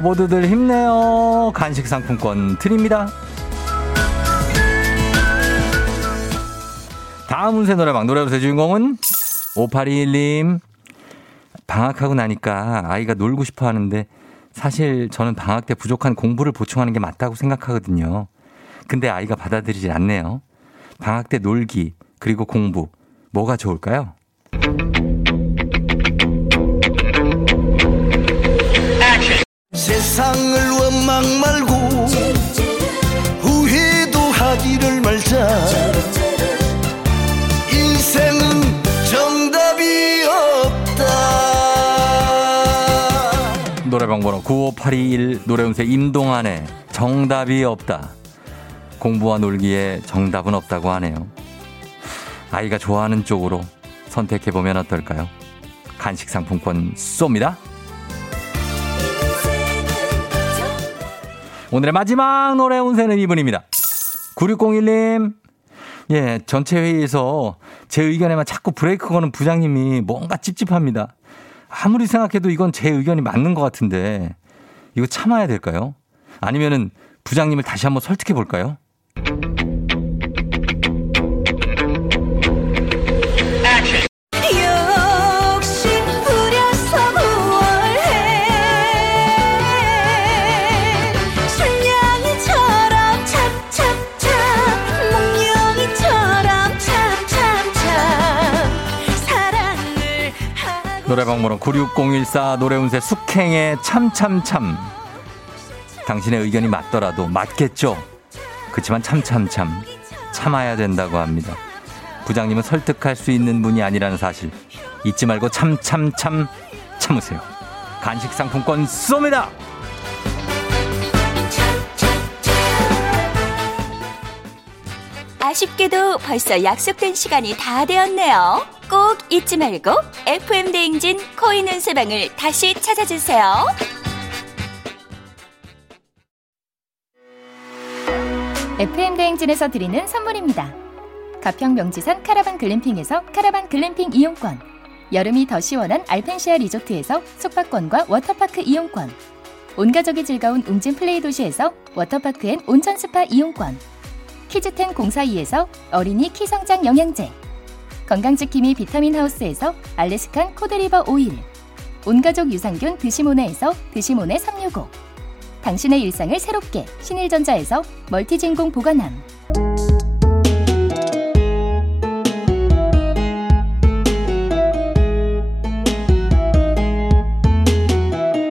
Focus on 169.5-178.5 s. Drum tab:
HH |x---o---x---x---x---x---xxxxx---|--------------------------------|--------------------------------|--------------------------------|
SD |----------------o---o-----------|----------------o---------------|----------------o---------------|----------------o---------------|
BD |------o-----o-------------------|o-------------------o---o---o---|------o-----o-------------------|o-------------------o---o---o---|

HH |--------------------------------|
SD |----------------o---o-----------|
BD |------o-----o-------------------|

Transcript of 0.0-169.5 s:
모두들 힘내요. 간식 상품권 드립니다. 다음 운세 노래방 노래운세 주인공은 5821님. 방학하고 나니까 아이가 놀고 싶어 하는데 사실 저는 방학 때 부족한 공부를 보충하는 게 맞다고 생각하거든요. 근데 아이가 받아들이질 않네요. 방학 때 놀기, 그리고 공부, 뭐가 좋을까요? 세상을 원망 말고 후회도 하기를 말자 인생은 정답이 없다 노래방 번호 95821 노래운세 임동환의 정답이 없다 공부와 놀기에 정답은 없다고 하네요. 아이가 좋아하는 쪽으로 선택해보면 어떨까요? 간식 상품권 쏩니다. 오늘의 마지막 노래 운세는 이분입니다. 9601님. 예, 전체 회의에서 제 의견에만 자꾸 브레이크 거는 부장님이 뭔가 찝찝합니다. 아무리 생각해도 이건 제 의견이 맞는 것 같은데 이거 참아야 될까요? 아니면은 부장님을 다시 한번 설득해 볼까요? 노래방 번호 96014 노래운세 숙행의 참참참. 당신의 의견이 맞더라도 맞겠죠? 그렇지만 참참참 참아야 된다고 합니다. 부장님은 설득할 수 있는 분이 아니라는 사실 잊지 말고 참참참 참으세요. 간식 상품권 쏩니다. 아쉽게도 벌써 약속된 시간이 다 되었네요. 꼭 잊지 말고 FM 대행진 코인 운세방을 다시 찾아주세요. FM 대행진에서 드리는 선물입니다. 가평 명지산 카라반 글램핑에서 카라반 글램핑 이용권. 여름이 더 시원한 알펜시아 리조트에서 숙박권과 워터파크 이용권. 온 가족이 즐거운 웅진 플레이도시에서 워터파크 and 온천 스파 이용권. 키즈텐 공사이에서 어린이 키성장 영양제. 건강지킴이 비타민 하우스에서 Alaskan cod liver oil. 온가족 유산균 드시모네에서 드시모네 365. 당신의 일상을 새롭게 신일전자에서 멀티진공 보관함